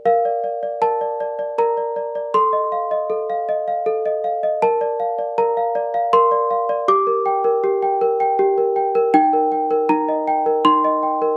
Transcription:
\new Staff \with { instrumentName = "Celesta" } { \time 3/4 \key bes \major \tempo 4 = 79 << { f''4 a''4 bes''4 | c'''2~ c'''8 r8 | a''4 bes''4 c'''4 | d'''2~ d'''8 r8 |
\key ees \lydian g''4 bes''4 c'''4 | } \\ { bes'16 d''16 d''16 d''16 bes'16 d''16 d''16 d''16 bes'16 d''16 d''16 d''16 | a'16 ees''16 f''16 ees''16 a'16 f''16 ees''16 f''16 a'16 ees''16 f''16 ees''16 | bes'16 d''16 f''16 d''16 bes'16 f''16 d''16 f''16 bes'16 d''16 f''16 d''16 | g'16 bes'16 g''16 bes'16 g'16 g''16 bes'16 g''16 g'16 bes'16 g''16 bes'16 |
ees'16 bes'16 g''16 bes'16 ees'16 ees''16 g''16 bes'16 ees'16 ees''16 g''16 bes'16 | } >> }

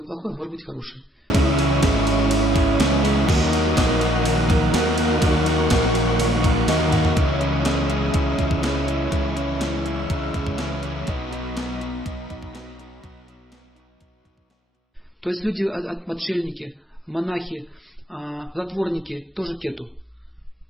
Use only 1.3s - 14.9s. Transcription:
<<
  \new Staff \with { instrumentName = "String machine" } { \time 4/4 \key cis \dorian \tempo 4 = 123 << { dis'''1~ | dis'''1 | cis'''1 | dis'''1 |
e'''1 | b''1~ | b''1 | } \\ { <cis'' e''>1 | <ais' fis''>1~ | <ais' fis''>1 | <cis'' e''>1~ |
<cis'' e''>1 | <dis'' ais''>1~ | <dis'' ais''>1 | } >> }
  \new Staff \with { instrumentName = "Overdriven electric guitar" } { \time 4/4 \key cis \dorian <cis e gis cis' e'>8 <gis cis' e'>8 <e gis cis' e'>8 <gis cis' e'>4. <e gis cis' e'>8 <gis cis' e'>8 | <dis ais dis' fis'>8 <ais dis' fis'>8 <dis ais dis' fis'>8 <ais dis' fis'>4. <dis ais dis' fis'>8 <ais dis' fis'>8 | <dis ais dis' fis'>8 <ais dis' fis'>8 <dis ais dis' fis'>8 <ais dis' fis'>4. <dis ais dis' fis'>8 <ais dis' fis'>8 | <cis e gis cis' e'>8 <gis cis' e'>8 <cis e gis cis' e'>8 <gis cis' e'>8 <e gis cis' e'>8 <gis cis' e'>8 <cis e gis cis' e'>8 <gis cis' e'>8 |
<cis e gis cis' e'>8 <gis cis' e'>8 <cis e gis cis' e'>8 <gis cis' e'>8 <e gis cis' e'>8 <gis cis' e'>8 <cis e gis cis' e'>8 <gis cis' e'>8 | <b, fis b dis' fis'>8 <b dis' fis'>8 <b, fis b dis' fis'>8 <b dis' fis'>8 <fis b dis' fis'>8 <b dis' fis'>8 <b, fis b dis' fis'>8 <b dis' fis'>8 | <b, fis b dis' fis'>8 <b dis' fis'>8 <b, fis b dis' fis'>8 <b dis' fis'>8 <fis b dis' fis'>8 <b dis' fis'>8 <b, fis b dis' fis'>8 <b dis' fis'>8 | }
  \new Staff \with { instrumentName = "Overdriven electric guitar" } { \clef bass \time 4/4 \key cis \dorian <cis gis cis' e'>8 <gis cis' e'>8 <cis gis cis' e'>4. <gis cis' e'>8 <cis gis cis' e'>8 <gis cis' e'>8 | <dis fis ais dis'>8 <fis ais dis'>8 <dis fis ais dis'>4. <fis ais dis'>8 <dis fis ais dis'>8 <fis ais dis'>8 | <dis fis ais dis'>8 <fis ais dis'>8 <dis fis ais dis'>4. <fis ais dis'>8 <dis fis ais dis'>8 <fis ais dis'>8 | <cis e gis cis'>8 <e gis cis'>8 <cis e gis cis'>8 <e gis cis'>4. <cis e gis cis'>8 <e gis cis'>8 |
<cis e gis cis'>8 <e gis cis'>8 <cis e gis cis'>8 <e gis cis'>4. <cis e gis cis'>8 <e gis cis'>8 | <b, fis b dis'>8 <fis b dis'>8 <b, fis b dis'>8 <fis b dis'>4. <b, fis b dis'>8 <fis b dis'>8 | <b, fis b dis'>8 <fis b dis'>8 <b, fis b dis'>8 <fis b dis'>4. <b, fis b dis'>8 <fis b dis'>8 | }
  \new Staff \with { instrumentName = "Clean electric guitar" } { \clef bass \time 4/4 \key cis \dorian <e gis>8 e8 gis8 e8 e8 gis4 gis8 | fis8 fis8 ais8 fis8 fis8 ais8 dis'8 ais8 | fis8 fis8 ais8 fis8 fis8 ais8 dis'8 ais8 | e8 e8 gis4 gis4 e8 e8 |
e8 e8 gis4 gis4 e8 e8 | fis8 fis4 dis'4 dis'8 fis8 fis8 | fis8 fis4 dis'4 dis'8 fis8 fis8 | }
  \new Staff \with { instrumentName = "Fingered electric bass" } { \clef bass \time 4/4 \key cis \dorian cis,4 gis,,2 cis,4 | dis,4 ais,,2 dis,4 | dis,4 ais,,2 dis,4 | cis,2 cis,8 cis,4. |
cis,2 cis,8 cis,4. | b,,2 b,,8 b,,4. | b,,2 b,,8 b,,4. | }
  \new DrumStaff \with { instrumentName = "Drums" } \drummode { \time 4/4 <bd cymr>8 cymr8 <bd cymr sn>8 cymr8 cymr8 <bd cymr>8 <cymr sn>8 <cymr sn>8 | <cymc bd>8 cymr8 <bd cymr sn>8 cymr8 cymr8 <bd cymr>8 <cymr sn>8 cymr8 | <bd cymr>8 cymr8 <bd cymr sn>8 cymr8 cymr8 <bd cymr>8 <cymr sn>16 tommh16 <cymr toml>16 tomfh16 | <hh bd>8 hh8 <hh sn>8 hh8 <hh bd>8 <hh bd sn>16 bd16 <hh sn>8 hh8 |
<hh bd>8 hh8 <hh sn>8 hh8 <hh bd>8 <hh bd sn>16 bd16 <hh sn>8 hh8 | <hh bd>8 hh8 <hh sn>8 hh8 <hh bd>8 <hh bd>16 bd16 <hh sn>8 hh8 | <hh bd>8 hh8 <hh sn>8 hh8 <hh bd>8 <hh bd>16 bd16 <hh sn>8 hh8 | }
>>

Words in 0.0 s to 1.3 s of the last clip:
быть плохой, может быть хороший.